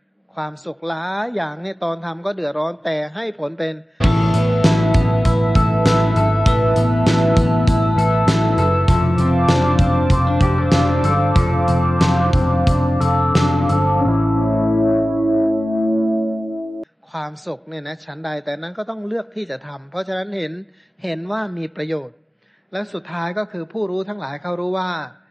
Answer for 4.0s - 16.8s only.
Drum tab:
CC |x-------|--------|--------|--------|
HH |-xxxxxxx|xxxxxxxx|xxxxxxxx|xxxxxxxx|
SD |--o---o-|--o---o-|--o---o-|--o---o-|
BD |o--ooo--|o--oo---|o--ooo--|o--oo---|

CC |--------|
HH |--------|
SD |--------|
BD |--------|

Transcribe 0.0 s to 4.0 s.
ความสุขล้าอย่างเนี่ยตอนทำก็เดือดร้อนแต่ให้ผลเป็น